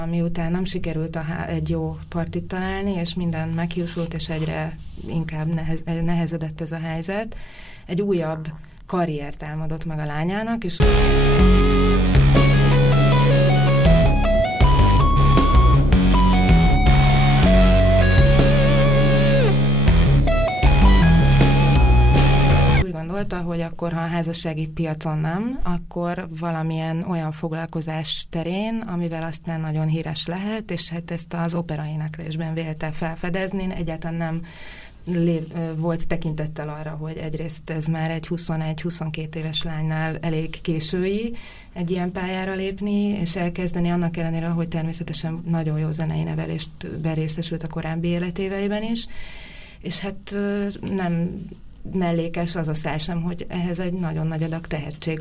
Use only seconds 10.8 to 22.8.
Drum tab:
CC |x---------------|----------------|x---------------|----------------|
HH |----o---o---o---|o---o---o---o---|----o---o---o---|o---o---o-------|
SD |--------o----o--|--------o-------|--------o-------|--------o---o---|
T2 |----------------|----------------|----------------|--------------o-|
FT |----------------|----------------|----------------|---------------o|
BD |o--o---o--------|o---oo---o-o--o-|o--o---o--------|o---oo----o-----|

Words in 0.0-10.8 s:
miután nem sikerült a, egy jó partit találni, és minden meghiúsult, és egyre inkább nehez, nehezedett ez a helyzet, egy újabb karriert álmodott meg a lányának, és